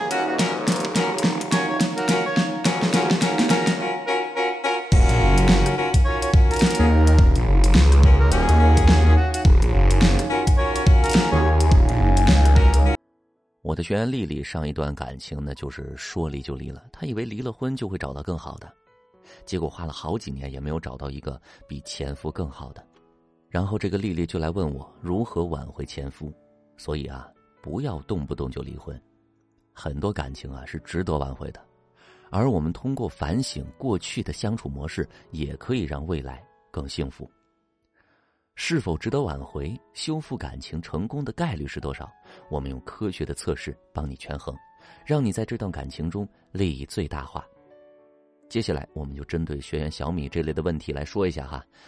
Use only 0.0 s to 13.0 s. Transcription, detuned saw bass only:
0.00 0.38 D#1 medium
0.39 1.22 D#1 loud
1.24 1.79 D#1 loud
2.66 3.49 D#1 loud
3.50 3.79 F#1 loud
4.92 5.07 D#1 loud
5.09 5.19 A#1 medium
5.20 5.47 F#1 loud
5.49 5.63 F#1 loud
6.79 7.17 D#2 loud
7.18 7.33 D#1 loud
7.36 7.45 A#1 medium
7.47 7.73 F#1 loud
7.75 8.30 C#2 loud
8.31 8.46 D#1 loud
8.49 8.86 D#2 loud
8.88 9.15 D#2 loud
9.45 9.59 D#1 loud
9.62 9.71 A#1 medium
9.73 10.00 F#1 loud
10.02 10.16 F#1 loud
11.32 11.70 D#2 loud
11.71 11.86 D#1 medium
11.89 11.98 A#1 loud
12.00 12.26 F#1 loud
12.28 12.83 C#2 loud

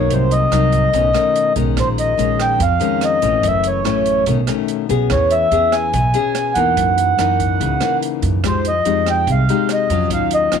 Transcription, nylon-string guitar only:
0.00 0.49 F#3 medium
0.00 0.49 A#3 medium
0.00 0.50 D#4 medium
0.11 0.92 C3 soft
0.52 0.92 F#3 medium
0.52 0.93 A#3 medium
0.52 0.93 D#4 medium
0.93 1.75 B2 soft
0.93 1.11 D#3 soft
0.93 1.11 A3 soft
0.93 1.12 C#4 medium
1.13 1.52 D#3 medium
1.13 1.53 A3 medium
1.13 1.53 C#4 medium
1.56 2.15 D#3 medium
1.56 2.16 G#3 soft
1.56 2.16 C#4 medium
1.77 2.58 A#2 soft
2.17 2.60 D#3 medium
2.17 2.60 G#3 soft
2.17 2.60 C#4 medium
2.59 3.41 F2 medium
2.80 3.19 D#3 medium
2.80 3.19 G#3 medium
2.80 3.20 C#4 medium
3.22 3.82 E3 medium
3.22 3.82 A3 medium
3.22 3.82 C#4 medium
3.42 4.24 F#2 soft
3.84 4.25 E3 medium
3.84 4.25 A3 medium
3.84 4.26 C#4 medium
4.27 5.08 B2 medium
4.27 4.40 D#3 medium
4.27 4.40 A3 medium
4.27 4.40 C#4 medium
4.48 4.87 D#3 medium
4.48 4.87 A3 medium
4.48 4.87 C#4 medium
4.89 5.49 B3 medium
4.89 5.49 C#4 medium
4.89 5.49 G#4 medium
5.09 5.91 E3 soft
5.51 5.93 B3 medium
5.51 5.94 C#4 medium
5.51 5.94 G#4 medium
5.93 6.75 B2 medium
6.14 6.53 B3 medium
6.14 6.53 C#4 medium
6.14 6.53 G#4 medium
6.56 7.15 E3 medium
6.56 7.16 A#3 medium
6.56 7.16 D#4 medium
6.76 7.58 F#2 soft
7.18 7.78 E3 medium
7.18 7.78 A#3 medium
7.18 7.78 D#4 medium
7.61 8.42 C#3 soft
7.81 8.40 E3 medium
7.81 8.40 A#3 medium
7.81 8.40 D#4 medium
8.44 9.25 F3 soft
8.44 8.71 G#3 soft
8.44 8.71 D#4 soft
8.44 8.71 G4 soft
8.85 9.44 G#3 medium
8.85 9.45 D#4 medium
8.85 9.45 G4 medium
9.28 10.08 C3 medium
9.50 9.87 G#3 medium
9.50 9.87 D#4 medium
9.50 9.87 G4 medium
9.91 10.49 F#3 medium
9.91 10.50 C#4 medium
9.91 10.49 F4 medium
10.11 10.60 D#3 soft
10.52 10.60 F#3 medium
10.52 10.60 C#4 soft
10.52 10.60 F4 medium

